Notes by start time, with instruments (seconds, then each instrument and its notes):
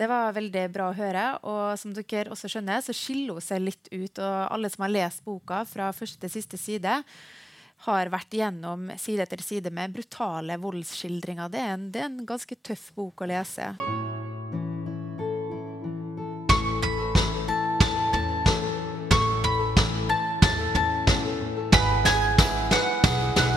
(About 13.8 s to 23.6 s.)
Already playing: steel-string acoustic guitar A3, mandolin C#5
13.87 steel-string acoustic guitar A2 E4
14.52 steel-string acoustic guitar E3 C#4
14.86 steel-string acoustic guitar E4
15.18 steel-string acoustic guitar A2 A4
15.51 steel-string acoustic guitar E4
15.84 steel-string acoustic guitar E3
16.17 steel-string acoustic guitar A4
16.49 upright bass A1, steel-string acoustic guitar A2 E3 A3 C#4 A4, mandolin C#6, kick, snare, floor tom
16.82 mandolin B5, floor tom
16.98 steel-string acoustic guitar A3 C#4 A4
17.15 steel-string acoustic guitar A2 E3 A3 C#4 A4, kick, snare
17.32 steel-string acoustic guitar A3 C#4 A4
17.46 steel-string acoustic guitar E3 A3 C#4 E4 A4, mandolin A5
17.80 upright bass E2, steel-string acoustic guitar A2, mandolin A5, kick, snare, floor tom
17.97 steel-string acoustic guitar A3 C#4 A4
18.12 upright bass E2, steel-string acoustic guitar E3 A3 C#4 A4, mandolin A5, floor tom
18.45 steel-string acoustic guitar A2 E3 A3 C#4 A4, kick, snare
18.62 steel-string acoustic guitar A3 C#4 A4
18.95 steel-string acoustic guitar A3 C#4 A4
19.11 upright bass A1, steel-string acoustic guitar A2 E3 A3 C#4 A4, mandolin C#6, kick, snare, floor tom
19.44 mandolin B5, floor tom
19.59 steel-string acoustic guitar A3 C#4 A4
19.76 steel-string acoustic guitar A2 E3 A3 C#4 A4, kick, snare
20.08 steel-string acoustic guitar E3 A3 C#4 E4 A4, mandolin A5
20.41 upright bass E2, steel-string acoustic guitar A2, mandolin A5, kick, snare, floor tom
20.58 steel-string acoustic guitar A3 C#4 A4
20.74 upright bass E2, steel-string acoustic guitar E3 A3 C#4 A4, mandolin A5, floor tom
21.07 steel-string acoustic guitar A2 B2 E3 A3 C#4 A4, kick, snare
21.24 steel-string acoustic guitar A3 C#4 A4
21.40 steel-string acoustic guitar A2
21.57 steel-string acoustic guitar A3 C#4 A4
21.72 upright bass G#1, steel-string acoustic guitar G#3 B3 E4 G#4, upright piano B4, glockenspiel G#5, mandolin B5, kick, snare, floor tom
22.05 upright piano G#4, mandolin G#5, snare, floor tom, tambourine
22.21 steel-string acoustic guitar B3 E4 G#4, tambourine
22.38 steel-string acoustic guitar G#3 B3 E4 G#4, upright piano E4, kick, snare, tambourine
22.54 tambourine
22.71 steel-string acoustic guitar G#3 B3 E4 G#4, upright piano B4, mandolin F#5, snare
23.04 upright bass B1, upright piano G#4, mandolin F#5, kick, snare, floor tom, tambourine
23.20 steel-string acoustic guitar B3 E4 G#4, tambourine
23.35 upright bass B1, steel-string acoustic guitar G#3 B3 E4 G#4, upright piano E4, mandolin F#5, snare, floor tom, tambourine
23.53 tambourine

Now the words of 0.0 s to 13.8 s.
Det var veldig bra å høre. Og som dere også skjønner, så skiller hun seg litt ut. Og alle som har lest boka fra første til siste side, har vært gjennom side etter side med brutale voldsskildringer. Det er en, det er en ganske tøff bok å lese.